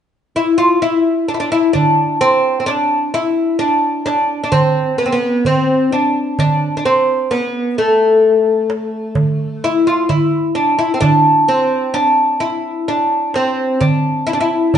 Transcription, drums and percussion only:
1.75 darbuka dum
2.68 darbuka tek
4.07 darbuka tek
4.52 darbuka dum
5.45 darbuka dum
6.39 darbuka dum
7.32 darbuka tek
8.70 darbuka tek
9.15 darbuka dum
10.10 darbuka dum
11.02 darbuka dum
11.95 darbuka tek
13.34 darbuka tek
13.81 darbuka dum
14.74 darbuka dum

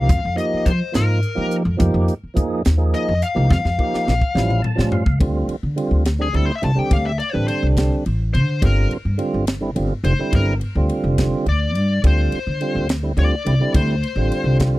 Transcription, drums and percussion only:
0.09 kick, closed hi-hat
0.38 closed hi-hat
0.66 kick, closed hi-hat
0.94 snare, closed hi-hat
1.23 closed hi-hat
1.51 closed hi-hat
1.80 kick, closed hi-hat
2.08 closed hi-hat
2.37 kick, closed hi-hat
2.65 snare, closed hi-hat
2.94 closed hi-hat
3.22 closed hi-hat
3.51 kick, snare
3.66 snare
3.79 kick
3.94 snare
4.08 snare
4.21 kick
4.37 snare
4.50 mid tom
4.64 mid tom
4.79 snare
4.92 floor tom
5.06 kick
5.21 kick, ride
5.49 ride
5.78 ride
6.05 snare, ride
6.34 ride
6.63 ride
6.91 kick, ride
7.20 ride
7.48 ride
7.77 kick, snare, ride
8.06 ride
8.35 ride
8.62 kick, ride
8.91 ride
9.19 ride
9.47 snare, ride
9.76 ride
10.04 ride
10.33 kick, ride
10.61 ride
10.89 ride
11.18 kick, snare, ride
11.46 ride
11.75 ride
12.04 kick, ride
12.32 ride
12.61 ride
12.89 snare, ride
13.17 ride
13.46 ride
13.74 kick, ride
14.03 ride
14.32 ride
14.60 kick, snare, ride

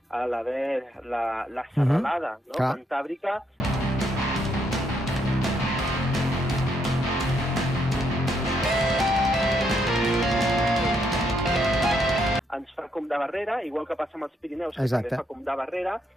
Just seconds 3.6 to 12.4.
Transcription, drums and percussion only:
3.65 kick, open hi-hat
3.74 kick
4.00 snare, open hi-hat
4.36 kick, open hi-hat
4.45 kick
4.72 snare, open hi-hat
5.07 kick, open hi-hat
5.16 kick
5.43 snare, open hi-hat
5.79 kick, open hi-hat
5.88 kick
6.14 snare, open hi-hat
6.50 kick, open hi-hat
6.58 kick
6.84 snare, open hi-hat
7.20 kick, open hi-hat
7.29 kick
7.56 snare, open hi-hat
7.91 kick, open hi-hat
8.01 kick
8.27 snare, open hi-hat
8.46 snare
8.63 kick, crash
8.72 kick
8.81 kick
8.90 kick
8.99 kick, snare, crash
9.08 kick
9.16 kick
9.25 kick
9.34 kick, crash
9.43 kick
9.52 kick
9.61 kick
9.70 kick, snare, crash
9.78 kick
9.87 kick
9.96 kick
10.05 kick, crash
10.14 kick
10.23 kick
10.32 kick
10.41 kick, snare, crash
10.50 kick
10.58 kick
10.67 kick
10.76 kick, crash
10.85 kick
10.94 kick
11.03 kick
11.12 kick, snare, crash
11.21 kick
11.30 kick
11.39 kick
11.47 kick, crash
11.56 kick
11.65 kick
11.74 kick
11.82 kick, snare, crash
11.91 kick
12.00 kick
12.09 kick
12.18 kick, crash
12.27 kick
12.35 kick

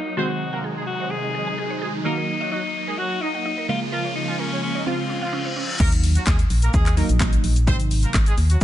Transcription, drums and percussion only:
5.80 kick, crash, shaker
5.92 closed hi-hat, shaker
6.04 open hi-hat, shaker
6.15 closed hi-hat, shaker
6.27 kick, snare, clap, shaker
6.39 closed hi-hat, shaker
6.50 open hi-hat, shaker
6.62 closed hi-hat, shaker
6.73 kick, shaker
6.86 clap, closed hi-hat, shaker
6.97 open hi-hat, shaker
7.09 closed hi-hat, shaker
7.20 kick, snare, clap, shaker
7.33 closed hi-hat, shaker
7.44 open hi-hat, shaker
7.56 closed hi-hat, shaker
7.67 kick, shaker
7.80 closed hi-hat, shaker
7.91 open hi-hat, shaker
8.03 closed hi-hat, shaker
8.14 kick, snare, clap, shaker
8.26 closed hi-hat, shaker
8.38 open hi-hat, shaker
8.50 closed hi-hat, shaker

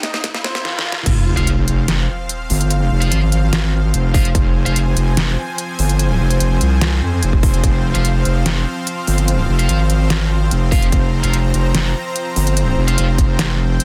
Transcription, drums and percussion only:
0.03 snare, closed hi-hat
0.14 snare
0.24 kick, snare, closed hi-hat
0.34 snare
0.44 snare
0.55 snare
0.65 snare
0.79 snare
0.92 snare
1.06 kick, closed hi-hat, crash
1.37 closed hi-hat
1.47 closed hi-hat
1.68 closed hi-hat
1.88 snare, closed hi-hat
2.29 closed hi-hat
2.50 open hi-hat
2.61 closed hi-hat
2.70 closed hi-hat
3.02 closed hi-hat
3.12 closed hi-hat
3.32 closed hi-hat
3.53 snare, closed hi-hat
3.94 closed hi-hat
4.14 kick, open hi-hat
4.25 closed hi-hat
4.35 kick, closed hi-hat
4.66 closed hi-hat
4.76 closed hi-hat
4.97 closed hi-hat
5.17 snare, closed hi-hat
5.58 closed hi-hat
5.79 open hi-hat
5.89 closed hi-hat
5.99 closed hi-hat
6.31 closed hi-hat
6.40 closed hi-hat
6.61 closed hi-hat
6.81 snare, closed hi-hat
7.23 closed hi-hat
7.33 kick
7.43 kick, open hi-hat
7.54 closed hi-hat
7.64 kick, closed hi-hat
7.95 closed hi-hat
8.05 closed hi-hat
8.25 closed hi-hat
8.46 snare, closed hi-hat
8.87 closed hi-hat
9.07 open hi-hat
9.18 closed hi-hat
9.28 closed hi-hat
9.59 closed hi-hat
9.69 closed hi-hat
9.90 closed hi-hat
10.10 snare, closed hi-hat
10.51 closed hi-hat
10.72 kick, open hi-hat
10.82 closed hi-hat
10.92 kick, closed hi-hat
11.24 closed hi-hat
11.34 closed hi-hat
11.54 closed hi-hat
11.75 snare, closed hi-hat
12.16 closed hi-hat
12.36 open hi-hat
12.47 closed hi-hat
12.57 closed hi-hat
12.88 closed hi-hat
12.98 closed hi-hat
13.18 kick, closed hi-hat
13.39 snare, closed hi-hat
13.80 closed hi-hat

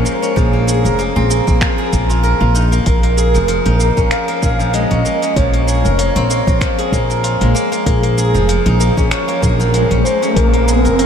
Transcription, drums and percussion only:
0.06 shaker
0.23 shaker
0.37 kick, shaker
0.68 shaker
0.86 shaker
1.00 shaker
1.31 shaker
1.47 kick, shaker
1.61 finger snap, kick, shaker
1.93 kick, shaker
2.10 shaker
2.24 shaker
2.55 shaker
2.73 shaker
2.86 kick, open hi-hat, shaker
3.03 open hi-hat
3.18 shaker
3.35 shaker
3.48 open hi-hat, shaker
3.66 open hi-hat
3.80 shaker
3.97 kick, shaker
4.11 finger snap, open hi-hat, shaker
4.28 open hi-hat
4.43 kick, shaker
4.60 shaker
4.74 open hi-hat, shaker
4.91 kick, open hi-hat
5.06 shaker
5.22 open hi-hat, shaker
5.36 kick, open hi-hat, shaker
5.54 open hi-hat
5.68 shaker
5.85 shaker
5.99 open hi-hat, shaker
6.16 open hi-hat
6.31 shaker
6.47 kick, shaker
6.61 finger snap, kick, open hi-hat, shaker
6.79 open hi-hat
6.92 kick, shaker
7.11 shaker
7.24 open hi-hat, shaker
7.41 open hi-hat
7.56 shaker
7.72 open hi-hat, shaker
7.86 kick, open hi-hat, shaker
8.03 open hi-hat
8.18 shaker
8.35 shaker
8.49 open hi-hat, shaker
8.66 open hi-hat
8.81 shaker
8.97 kick, shaker
9.11 finger snap, open hi-hat, shaker
9.29 open hi-hat
9.43 kick, shaker
9.61 shaker
9.74 open hi-hat, shaker
9.91 kick, open hi-hat
10.06 shaker
10.23 open hi-hat, shaker
10.36 kick, open hi-hat, shaker
10.54 open hi-hat
10.68 shaker
10.85 open hi-hat, shaker
10.99 open hi-hat, shaker

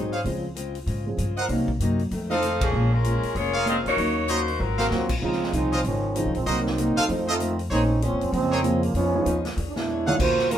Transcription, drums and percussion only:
0.13 open hi-hat
0.25 open hi-hat
0.56 closed hi-hat
0.75 open hi-hat
0.87 open hi-hat
1.18 closed hi-hat
1.37 open hi-hat
1.49 open hi-hat
1.68 kick
1.80 closed hi-hat
1.99 open hi-hat
2.11 open hi-hat
2.42 closed hi-hat
2.61 kick, ride
3.04 closed hi-hat
3.23 open hi-hat
3.35 open hi-hat
3.67 closed hi-hat
3.86 open hi-hat
3.98 open hi-hat
4.29 closed hi-hat
4.48 open hi-hat
4.79 snare
4.91 snare
5.09 kick, crash
5.32 snare
5.43 snare
5.53 closed hi-hat
5.72 open hi-hat
5.84 open hi-hat
6.16 closed hi-hat
6.35 open hi-hat
6.47 open hi-hat
6.66 snare
6.78 closed hi-hat
6.97 open hi-hat
7.09 open hi-hat
7.40 closed hi-hat
7.59 open hi-hat
7.71 open hi-hat
8.02 closed hi-hat
8.21 open hi-hat
8.33 open hi-hat
8.64 closed hi-hat
8.83 open hi-hat
8.95 open hi-hat
9.26 closed hi-hat
9.45 snare, open hi-hat
9.57 open hi-hat
9.76 snare
10.07 mid tom
10.20 kick, crash
10.39 snare
10.51 closed hi-hat

